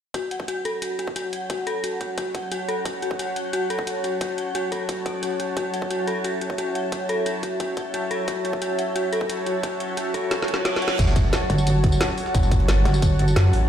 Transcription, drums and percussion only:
0.14 kick, closed hi-hat
0.31 closed hi-hat
0.40 kick
0.48 closed hi-hat
0.65 closed hi-hat
0.82 closed hi-hat
0.99 closed hi-hat
1.07 kick
1.16 closed hi-hat
1.33 closed hi-hat
1.50 kick, closed hi-hat
1.67 closed hi-hat
1.84 closed hi-hat
2.01 kick, closed hi-hat
2.18 kick, closed hi-hat
2.35 kick, closed hi-hat
2.52 closed hi-hat
2.69 closed hi-hat
2.85 kick, closed hi-hat
3.02 closed hi-hat
3.11 kick
3.19 closed hi-hat
3.36 closed hi-hat
3.53 closed hi-hat
3.70 closed hi-hat
3.79 kick
3.87 closed hi-hat
4.04 closed hi-hat
4.21 kick, closed hi-hat
4.38 closed hi-hat
4.55 closed hi-hat
4.72 kick, closed hi-hat
4.89 kick, closed hi-hat
5.06 kick, closed hi-hat
5.23 closed hi-hat
5.40 closed hi-hat
5.57 kick, closed hi-hat
5.74 closed hi-hat
5.82 kick
5.91 closed hi-hat
6.07 closed hi-hat
6.24 closed hi-hat
6.41 closed hi-hat
6.50 kick
6.58 closed hi-hat
6.75 closed hi-hat
6.92 kick, closed hi-hat
7.09 closed hi-hat
7.26 closed hi-hat
7.43 kick, closed hi-hat
7.60 kick, closed hi-hat
7.77 kick, closed hi-hat
7.94 closed hi-hat
8.11 closed hi-hat
8.28 kick, closed hi-hat
8.45 closed hi-hat
8.53 kick
8.62 closed hi-hat
8.79 closed hi-hat
8.96 closed hi-hat
9.13 closed hi-hat
9.21 kick
9.30 closed hi-hat
9.46 closed hi-hat
9.63 kick, closed hi-hat
9.80 closed hi-hat
9.97 closed hi-hat
10.14 kick, closed hi-hat
10.31 snare, closed hi-hat
10.42 snare
10.48 closed hi-hat
10.54 snare
10.65 snare, closed hi-hat
10.76 snare
10.82 closed hi-hat
10.88 snare
10.99 kick, closed hi-hat, tambourine, crash
11.07 snare, tambourine
11.16 kick, closed hi-hat, tambourine
11.33 snare, closed hi-hat, tambourine
11.50 closed hi-hat
11.58 tambourine
11.67 closed hi-hat, tambourine
11.84 kick, closed hi-hat, open hi-hat
11.92 tambourine
12.01 snare, closed hi-hat, tambourine
12.09 snare
12.18 closed hi-hat, open hi-hat, tambourine
12.26 snare
12.35 kick, closed hi-hat, tambourine
12.43 closed hi-hat, tambourine
12.51 kick, closed hi-hat, tambourine
12.60 closed hi-hat
12.68 snare, closed hi-hat, tambourine
12.85 snare, closed hi-hat
12.94 snare, tambourine
13.02 kick, closed hi-hat, tambourine
13.19 closed hi-hat
13.28 closed hi-hat, tambourine
13.36 snare, closed hi-hat, tambourine
13.53 closed hi-hat, open hi-hat, tambourine

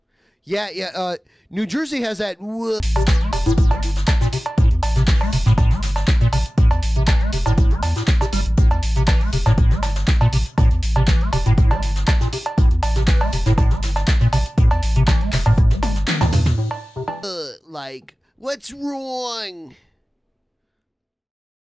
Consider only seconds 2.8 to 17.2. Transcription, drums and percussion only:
2.83 closed hi-hat, open hi-hat
2.96 closed hi-hat, cowbell
3.08 kick, snare, clap, closed hi-hat
3.21 closed hi-hat
3.33 closed hi-hat, open hi-hat, cowbell
3.46 closed hi-hat
3.57 kick, closed hi-hat
3.71 closed hi-hat, cowbell
3.83 closed hi-hat, open hi-hat
3.96 snare, closed hi-hat
4.07 kick, snare, clap, closed hi-hat, cowbell
4.21 snare, closed hi-hat
4.33 closed hi-hat, open hi-hat
4.46 closed hi-hat, cowbell
4.58 kick, closed hi-hat
4.71 closed hi-hat
4.83 closed hi-hat, open hi-hat, cowbell
4.96 snare, closed hi-hat
5.08 kick, snare, clap, closed hi-hat, open hi-hat
5.21 closed hi-hat, cowbell
5.32 closed hi-hat, open hi-hat
5.46 snare, closed hi-hat
5.58 kick, closed hi-hat, cowbell
5.71 snare, closed hi-hat
5.83 snare, closed hi-hat, open hi-hat
5.96 snare, closed hi-hat, cowbell
6.07 kick, snare, clap, closed hi-hat
6.21 closed hi-hat
6.33 closed hi-hat, open hi-hat, cowbell
6.46 closed hi-hat
6.58 kick, closed hi-hat
6.71 closed hi-hat, cowbell
6.83 closed hi-hat, open hi-hat
6.96 closed hi-hat
7.08 kick, snare, clap, closed hi-hat, cowbell
7.21 closed hi-hat
7.33 closed hi-hat, open hi-hat
7.46 closed hi-hat, cowbell
7.58 kick, closed hi-hat
7.71 closed hi-hat
7.83 closed hi-hat, open hi-hat, cowbell
7.96 snare, closed hi-hat
8.07 kick, snare, clap, closed hi-hat
8.21 snare, closed hi-hat, cowbell
8.33 closed hi-hat, open hi-hat
8.46 closed hi-hat
8.57 kick, closed hi-hat
8.71 closed hi-hat, cowbell
8.83 closed hi-hat, open hi-hat
8.96 snare, closed hi-hat
9.08 kick, snare, clap, closed hi-hat, open hi-hat, cowbell
9.21 closed hi-hat
9.33 closed hi-hat, open hi-hat
9.46 snare, closed hi-hat, cowbell
9.57 kick, closed hi-hat
9.71 snare, closed hi-hat
9.83 snare, closed hi-hat, open hi-hat, cowbell
9.96 snare, closed hi-hat
10.07 kick, snare, clap, closed hi-hat
10.21 closed hi-hat, cowbell
10.33 closed hi-hat, open hi-hat
10.46 closed hi-hat
10.58 kick, closed hi-hat, cowbell
10.71 closed hi-hat
10.83 closed hi-hat, open hi-hat
10.96 closed hi-hat, cowbell
11.08 kick, snare, clap, closed hi-hat
11.21 closed hi-hat
11.33 closed hi-hat, open hi-hat, cowbell
11.46 closed hi-hat
11.58 kick, closed hi-hat
11.71 closed hi-hat, cowbell
11.82 closed hi-hat, open hi-hat
11.96 snare, closed hi-hat
12.08 kick, snare, clap, closed hi-hat, cowbell
12.21 snare, closed hi-hat
12.33 closed hi-hat, open hi-hat
12.46 closed hi-hat, cowbell
12.58 kick, closed hi-hat
12.71 closed hi-hat
12.83 closed hi-hat, open hi-hat, cowbell
12.96 snare, closed hi-hat
13.07 kick, snare, clap, closed hi-hat, open hi-hat
13.21 closed hi-hat, cowbell
13.32 closed hi-hat, open hi-hat
13.46 snare, closed hi-hat
13.58 kick, closed hi-hat, cowbell
13.71 snare, closed hi-hat
13.82 snare, closed hi-hat, open hi-hat
13.96 snare, closed hi-hat, cowbell
14.08 kick, snare, clap, closed hi-hat
14.21 closed hi-hat
14.33 closed hi-hat, open hi-hat, cowbell
14.46 closed hi-hat
14.58 kick, closed hi-hat
14.71 closed hi-hat, cowbell
14.82 closed hi-hat, open hi-hat
14.96 closed hi-hat
15.08 kick, snare, clap, closed hi-hat, cowbell
15.21 closed hi-hat
15.33 snare, clap, open hi-hat
15.46 cowbell
15.58 kick, closed hi-hat
15.70 snare, closed hi-hat
15.83 closed hi-hat, open hi-hat, high tom, cowbell
15.96 snare, closed hi-hat
16.08 snare, clap, closed hi-hat, open hi-hat, mid tom
16.21 snare, closed hi-hat, open hi-hat, mid tom, cowbell
16.33 snare, mid tom, open hi-hat
16.46 snare, closed hi-hat, mid tom, open hi-hat
16.71 cowbell
17.08 cowbell

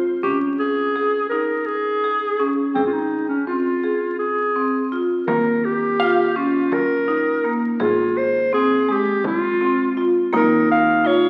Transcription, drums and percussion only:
5.28 frame drum
6.72 frame drum
7.80 frame drum
8.52 frame drum
9.24 frame drum
10.33 frame drum

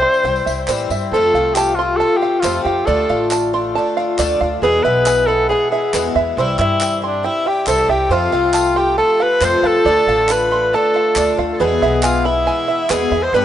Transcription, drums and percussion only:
0.14 tambourine
0.25 tambourine
0.36 tambourine
0.47 tambourine
0.58 tambourine
0.68 clap, tambourine
0.80 tambourine
0.90 tambourine
1.01 tambourine
1.56 clap, tambourine
2.43 clap, tambourine
3.31 clap, tambourine
4.19 clap, tambourine
5.06 clap, tambourine
5.94 clap, tambourine
6.59 clap
6.81 clap, tambourine
7.67 clap, tambourine
8.54 clap, tambourine
9.41 clap, tambourine
10.29 clap, tambourine
11.16 clap, tambourine
12.03 clap, tambourine
12.90 clap, tambourine

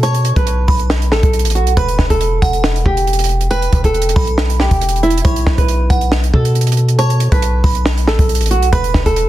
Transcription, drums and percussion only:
0.03 closed hi-hat
0.15 closed hi-hat
0.25 closed hi-hat
0.36 kick, closed hi-hat
0.47 closed hi-hat
0.68 kick, open hi-hat
0.79 closed hi-hat
0.90 snare
1.02 closed hi-hat
1.12 snare
1.23 kick, closed hi-hat
1.33 closed hi-hat
1.39 closed hi-hat
1.45 closed hi-hat
1.50 closed hi-hat
1.55 closed hi-hat
1.67 closed hi-hat
1.77 kick, closed hi-hat
1.88 closed hi-hat
1.99 kick, snare
2.10 kick, closed hi-hat
2.21 closed hi-hat
2.42 kick, closed hi-hat
2.53 closed hi-hat
2.64 snare
2.76 closed hi-hat
2.86 kick
2.97 closed hi-hat
3.07 closed hi-hat
3.13 closed hi-hat
3.19 closed hi-hat
3.24 closed hi-hat
3.29 closed hi-hat
3.41 closed hi-hat
3.51 closed hi-hat
3.62 closed hi-hat
3.73 kick, closed hi-hat
3.84 kick, closed hi-hat
3.94 closed hi-hat
4.02 closed hi-hat
4.09 closed hi-hat
4.16 kick, open hi-hat
4.27 closed hi-hat
4.38 snare
4.50 closed hi-hat
4.60 snare
4.71 kick, closed hi-hat
4.81 closed hi-hat
4.89 closed hi-hat
4.96 closed hi-hat
5.03 closed hi-hat
5.10 closed hi-hat
5.18 closed hi-hat
5.25 kick, closed hi-hat
5.36 closed hi-hat
5.47 kick, snare
5.58 kick, closed hi-hat
5.68 closed hi-hat
5.90 kick, closed hi-hat
6.01 closed hi-hat
6.12 snare
6.24 closed hi-hat
6.34 kick
6.45 closed hi-hat
6.55 closed hi-hat
6.61 closed hi-hat
6.67 closed hi-hat
6.72 closed hi-hat
6.77 closed hi-hat
6.89 closed hi-hat
6.99 closed hi-hat
7.10 closed hi-hat
7.20 closed hi-hat
7.32 kick, closed hi-hat
7.42 closed hi-hat
7.64 kick, open hi-hat
7.75 closed hi-hat
7.86 snare
7.98 closed hi-hat
8.07 snare
8.19 kick, closed hi-hat
8.29 closed hi-hat
8.35 closed hi-hat
8.41 closed hi-hat
8.46 closed hi-hat
8.51 closed hi-hat
8.62 closed hi-hat
8.73 kick, closed hi-hat
8.84 closed hi-hat
8.94 kick, snare
9.06 kick, closed hi-hat
9.16 closed hi-hat

